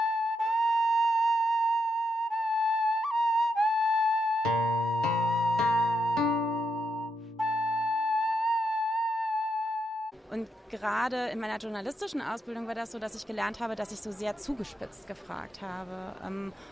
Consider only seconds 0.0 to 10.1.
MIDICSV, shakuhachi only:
0, 0, Header, 1, 2, 480
1, 0, Start_track
1, 0, Tempo, 500000
1, 9709, End_track
2, 0, Start_track
2, 0, Title_t, "Shakuhachi"
2, 0, Program_c, 0, 77
2, 0, Note_on_c, 0, 81, 80
2, 329, Note_off_c, 0, 81, 0
2, 373, Note_on_c, 0, 81, 90
2, 489, Note_off_c, 0, 81, 0
2, 489, Note_on_c, 0, 82, 90
2, 2184, Note_off_c, 0, 82, 0
2, 2207, Note_on_c, 0, 81, 85
2, 2917, Note_on_c, 0, 86, 61
2, 2932, Note_off_c, 0, 81, 0
2, 2989, Note_on_c, 0, 82, 88
2, 3003, Note_off_c, 0, 86, 0
2, 3403, Note_off_c, 0, 82, 0
2, 3409, Note_on_c, 0, 81, 82
2, 4273, Note_on_c, 0, 82, 81
2, 4288, Note_off_c, 0, 81, 0
2, 6775, Note_off_c, 0, 82, 0
2, 7094, Note_on_c, 0, 81, 82
2, 8064, Note_off_c, 0, 81, 0
2, 8064, Note_on_c, 0, 82, 82
2, 8265, Note_off_c, 0, 82, 0
2, 8265, Note_on_c, 0, 81, 82
2, 8601, Note_off_c, 0, 81, 0
2, 8601, Note_on_c, 0, 82, 82
2, 8803, Note_off_c, 0, 82, 0
2, 8803, Note_on_c, 0, 81, 82
2, 9709, Note_off_c, 0, 81, 0
2, 9709, End_track
0, 0, End_of_file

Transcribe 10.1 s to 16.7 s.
und gerade in meiner journalistischen Ausbildung war das so, dass ich gelernt habe, dass ich so sehr zugespitzt gefragt habe, ähm,